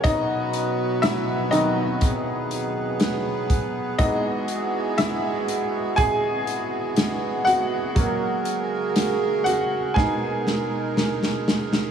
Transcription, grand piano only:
<<
  \new Staff \with { instrumentName = "Grand piano" } { \time 4/4 \key e \lydian \tempo 4 = 60 <dis' dis''>4 <e' e''>8 dis''2 r8 | <dis' dis''>4 <e' e''>4 <gis' gis''>4. <fis' fis''>8~ | <fis' fis''>4. <fis' fis''>8 <gis' gis''>4. r8 | }
  \new Staff \with { instrumentName = "Grand piano" } { \time 4/4 \key e \lydian r4. <dis fis dis'>2~ <dis fis dis'>8 | <e gis b>4. r2 r8 | <fis ais cis'>2 <gis b dis'>8 r4. | }
>>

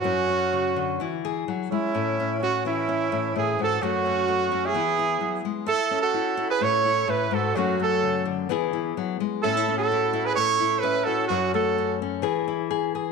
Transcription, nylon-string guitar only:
\new Staff \with { instrumentName = "Nylon-string guitar" } { \time 4/4 \key a \major \tempo 4 = 128 << { cis'8 cis'4. e'8 gis'4. | cis'8 cis'8 cis'8 cis'8 cis'8 cis'4. | <fis a cis'>8 cis'8 a8 cis'8 <b e'>8 e'4. | r8 cis'8 e'8 e'4 e'4. |
<fis a cis'>8 a4. <b e' gis'>8 e'4. | cis'16 e'16 cis'8 e'8 e'4 e'8 cis'8 e'8 | cis'8 a8 cis'8 cis'8 gis'8 e'8 gis'8 gis'8 | } \\ { fis,4 cis8 d8 e4 fis8 gis8 | a,4. e4 a,8 a,8 gis,8 | fis,4. fis8 e4 fis8 gis8 | r2 a,4 a,8 gis,8 |
fis,4 cis8 d8 e4 fis8 gis8 | a,2 a,2 | fis,2 e2 | } >> }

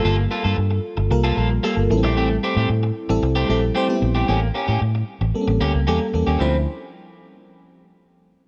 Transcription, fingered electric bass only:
\new Staff \with { instrumentName = "Fingered electric bass" } { \clef bass \time 4/4 \key d \minor \tempo 4 = 113 g,,8 r16 g,16 g,8 r16 g,,16 c,8 bes,,8 r16 g,,16 a,,16 bes,,16 | a,,8 r16 a,16 a,8 r16 a,,16 c,8 bes,,8 r8 bes,,8 | a,,8 r16 a,16 a,8 r16 a,,16 r16 a,,16 d,16 cis,16 e,16 r16 e,16 ees,16 | d,8 r2. r8 | }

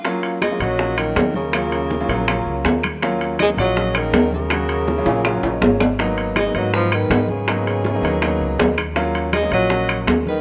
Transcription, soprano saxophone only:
\new Staff \with { instrumentName = "Soprano saxophone" } { \time 4/4 \key ees \minor \tempo 4 = 162 r4 ees''8 ees''4 bes'4 bes'8~ | bes'2.~ bes'8 r8 | r4 ees''8 ees''4 bes'4 bes'8~ | bes'2.~ bes'8 r8 |
r4 ees''8 ees''8 ces''8 ces''4 aes'8~ | aes'2.~ aes'8 r8 | r4 ees''8 ees''4. r8 ces''8 | }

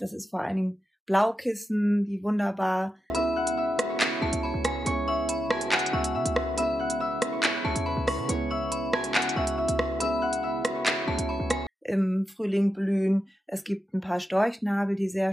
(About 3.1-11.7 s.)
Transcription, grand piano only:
\new Staff \with { instrumentName = "Grand piano" } { \time 4/4 \key cis \minor \tempo 4 = 140 <gis b cis' e'>4 r8 <gis b cis' fis'>8. r16 <gis b cis' e'>4 r8 | <gis b cis' e'>4 r8 <gis b cis' fis'>16 <gis b cis' fis'>8 r16 <gis b cis' fis'>4 r8 | <gis b cis' e'>4 r8 <gis b cis' e'>8. r16 <gis b cis' e'>4 r8 | <gis b cis' e'>4 r8 <gis b cis' fis'>16 <gis b cis' e'>8 r16 <gis b cis' fis'>4 r8 |
<gis b cis' e'>4 r8 <gis b cis' fis'>8. r16 <gis b cis' e'>4 r8 | }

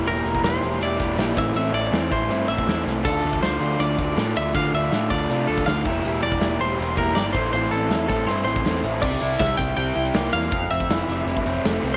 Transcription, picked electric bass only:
\new Staff \with { instrumentName = "Picked electric bass" } { \clef bass \time 4/4 \key d \minor \tempo 4 = 160 e,,8 e,,8 e,,8 e,,8 e,,8 e,,8 bes,,8 a,,8 | a,,8 a,,8 e,8 a,,8 g,8 a,,8 e,8 c,8 | d,8 d,8 d,8 d,8 d,8 d,8 a,8 d,8 | d,8 d,8 a,8 d,8 c8 d,8 d,8 e,,8 |
e,,8 e,,8 e,,8 e,,8 e,,8 e,,8 g,,8 a,,8 | a,,8 a,,8 e,8 a,,8 g,8 a,,8 e,8 a,,8 | c,8 c,8 c,8 c,8 c,8 c,8 c,8 e,8 | f,,8 f,,8 f,,8 f,,8 f,,8 f,,8 f,,8 c,8 | }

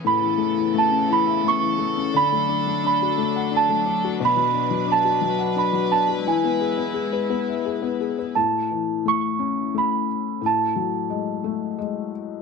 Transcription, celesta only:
\new Staff \with { instrumentName = "Celesta" } { \time 3/4 \key a \major \tempo 4 = 87 b''4 a''8 b''8 cis'''4 | b''4 b''4 a''8. r16 | b''4 a''4 b''8 a''8 | gis''2 r4 |
a''4 cis'''4 b''4 | a''2~ a''8 r8 | }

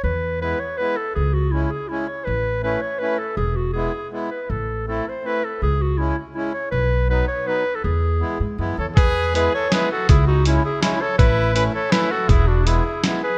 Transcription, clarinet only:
\new Staff \with { instrumentName = "Clarinet" } { \time 3/4 \key e \major \tempo 4 = 162 b'4 b'8 cis''8 b'8 a'8 | gis'8 fis'8 e'8 gis'8 e'8 cis''8 | b'4 b'8 cis''8 b'8 a'8 | gis'8 fis'8 gis'4 r8 b'8 |
a'4 a'8 c''8 b'8 a'8 | gis'8 fis'8 e'8 r8 e'8 cis''8 | b'4 b'8 cis''8 b'8. a'16 | gis'2 r8 cis''8 |
b'4 b'8 cis''8 b'8 a'8 | gis'8 fis'8 e'8 gis'8 e'8 cis''8 | b'4 b'8 cis''8 b'8 a'8 | gis'8 fis'8 gis'4 r8 b'8 | }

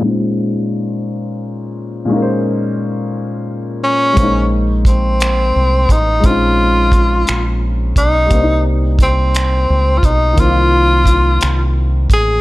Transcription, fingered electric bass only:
\new Staff \with { instrumentName = "Fingered electric bass" } { \clef bass \time 6/8 \key bes \dorian \tempo 4. = 58 r2. | r2. | bes,,2 c,8 a,,8 | bes,,4. bes,,4 ces,8 |
c,2 des,8 ces,8 | c,4. c,4 a,,8 | }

